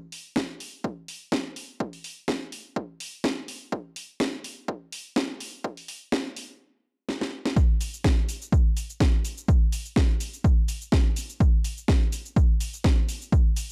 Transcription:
0.12 open hi-hat
0.36 kick, snare
0.60 open hi-hat
0.84 kick
1.08 open hi-hat
1.32 kick, snare
1.56 open hi-hat
1.80 kick
1.93 open hi-hat
2.04 open hi-hat
2.28 kick, snare
2.52 open hi-hat
2.76 kick
3.00 open hi-hat
3.24 kick, snare
3.48 open hi-hat
3.72 kick
3.96 open hi-hat
4.20 kick, snare
4.44 open hi-hat
4.68 kick
4.92 open hi-hat
5.16 kick, snare
5.40 open hi-hat
5.64 kick
5.77 open hi-hat
5.88 open hi-hat
6.12 kick, snare
6.36 open hi-hat
7.09 snare
7.21 snare
7.45 snare
7.56 kick, shaker
7.81 open hi-hat, shaker
7.94 shaker
8.04 kick, snare, shaker
8.29 open hi-hat, shaker
8.42 shaker
8.52 kick, shaker
8.77 open hi-hat, shaker
8.90 shaker
9.00 kick, snare, shaker
9.25 open hi-hat, shaker
9.38 shaker
9.48 kick, shaker
9.72 open hi-hat, shaker
9.85 shaker
9.96 kick, snare, shaker
10.20 open hi-hat, shaker
10.33 shaker
10.44 kick, shaker
10.68 open hi-hat, shaker
10.81 shaker
10.92 kick, snare, shaker
11.16 open hi-hat, shaker
11.29 shaker
11.40 kick, shaker
11.64 open hi-hat, shaker
11.78 shaker
11.88 kick, snare, shaker
12.12 open hi-hat, shaker
12.26 shaker
12.36 kick, shaker
12.61 open hi-hat, shaker
12.74 shaker
12.84 kick, snare, shaker
13.09 open hi-hat, shaker
13.22 shaker
13.32 kick, shaker
13.56 open hi-hat, shaker

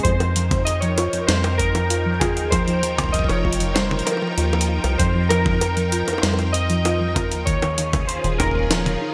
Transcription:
0.03 F2 F3 D#4 A#4 C5 G5, kick, closed hi-hat
0.20 F3, closed hi-hat, high bongo
0.36 F3, closed hi-hat
0.51 kick, closed hi-hat, mid tom
0.65 D#5, closed hi-hat
0.80 F3 C#5, closed hi-hat
0.98 F4, closed hi-hat, high bongo
1.13 F2, closed hi-hat
1.27 F2 G3 C5, snare, closed hi-hat
1.44 closed hi-hat, high bongo
1.58 A#4, kick, closed hi-hat
1.75 F3, closed hi-hat, high bongo
1.90 F4, closed hi-hat
2.06 F3
2.19 F4 G#4, kick, closed hi-hat, mid tom, high bongo
2.37 D#2, closed hi-hat
2.50 F3 C5, kick, closed hi-hat, high bongo
2.68 F3, closed hi-hat
2.83 F3, closed hi-hat
2.98 kick, closed hi-hat, mid tom, high bongo
3.04 kick
3.09 D#5, kick
3.14 kick, closed hi-hat
3.19 kick
3.24 C#5, kick
3.29 F1 F3, closed hi-hat, high bongo
3.45 F4, kick
3.53 closed hi-hat
3.60 F2, closed hi-hat
3.74 G3 C5, snare, closed hi-hat, high bongo
3.91 mid tom
3.99 closed hi-hat
4.05 A#4, closed hi-hat, high bongo
4.12 high bongo
4.17 high bongo
4.22 F3, high bongo
4.27 high bongo
4.32 high bongo
4.38 D#2 F4, closed hi-hat
4.53 F3, high bongo
4.61 closed hi-hat
4.69 F4
4.84 C2, closed hi-hat, high bongo
4.98 F2 F3 C5, kick, closed hi-hat
5.15 F3
5.29 F3 A#4, closed hi-hat, high bongo
5.46 kick, mid tom
5.61 closed hi-hat, high bongo
5.77 F3, closed hi-hat
5.92 F4, closed hi-hat
6.08 F2, closed hi-hat, high bongo
6.13 high bongo
6.18 C5, high bongo
6.23 F2 G3, snare, closed hi-hat, high bongo
6.28 high bongo
6.34 high bongo
6.39 closed hi-hat, high bongo
6.52 D#5, closed hi-hat
6.70 F3, closed hi-hat
6.85 F4, closed hi-hat, high bongo
7.01 F3
7.14 F4 A#4, kick, closed hi-hat, mid tom, high bongo
7.31 D#2, closed hi-hat
7.45 D#3 C#4 F4 G#4 C#5, kick, closed hi-hat
7.62 D#3, closed hi-hat, high bongo
7.78 D#3, closed hi-hat
7.93 kick, closed hi-hat, mid tom, high bongo
8.07 C5, closed hi-hat
8.24 D#1 D#3, closed hi-hat
8.38 D#4 A#4, kick, closed hi-hat, high bongo
8.44 kick
8.48 kick
8.51 D#2, kick
8.55 kick
8.59 kick
8.63 kick
8.67 F3, kick, snare, closed hi-hat, high bongo
8.86 closed hi-hat, mid tom
9.02 D#4

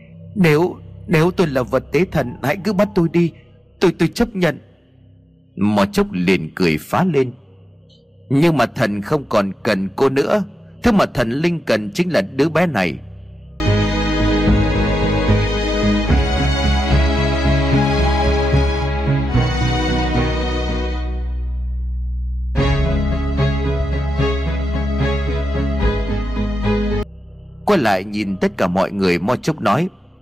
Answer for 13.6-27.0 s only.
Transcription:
Already playing: G#1 D#3 G#3 B3 D#4 G#4 B4 D#5
13.66 G#1 G#2 G#3
13.94 G#3
14.20 G#1 G#2 G#3 D#4
14.47 G#1 G#2 G#3 C#5, taiko
14.74 G#1 G#2 F#3 B3
15.01 G#1 G#2 G#3 G#4
15.27 G#1 G#2 G#3 D#5
15.56 G#3
15.82 G#1 G#2 G#3 D#4
16.08 C#2 C#3 G#3 C#4 E4 G#4 C#5 F#5, taiko
16.36 C#2 C#3 E3 F#3
16.63 C#2 C#3 G#3 C#4
16.91 C#2 C#3 G#3 E5
17.18 C#3
17.44 C#2 C#3 G#3
17.71 C#2 C#3 G#3 G#5
17.98 C#2 C#3 E3 F#3
18.25 C#2 C#3 G#3 C#4
18.52 C#2 C#3 G#3 G#5
18.81 C#3
19.06 C#2 C#3 G#3
19.32 B1 B2 D#3 F#3 B3 D#4 F#4 B4 D#5 F#5, taiko
19.60 B1 B2 C#3 D#4
19.87 B1 B2 D#3 B4
20.14 B1 B2 D#3 B3 D#5
20.43 B3
20.69 B1 B2 D#3 B3 F#4
22.57 C#2 C#3 G#3 C#4 G#4 C#5 E5, taiko, impact
22.83 C#3 E3 G#4 B4
23.11 C#3 E3 G#4 C#5
23.38 C#3 G#4 C#5
23.64 C#3 C#4 G#4 B4
23.79 taiko
23.92 C#3 E3 G#4 C#5
24.19 C#3 G#4 C#5
24.46 C#3 E3 G#4 B4
24.72 C#3 E3 G#4 C#5
25.00 C#3 G#4 C#5
25.26 C#3 C#4 G#4 B4
25.54 C#3 E3 G#4 C#5
25.81 G#1 G#2 G#3 B3 G#4 B4 D#5, taiko
26.08 G#2 B3 G#4 A4
26.35 G#2 B3 G#4 B4
26.63 G#2 G#3 G#4 B4
26.90 G#2 G#4 A4

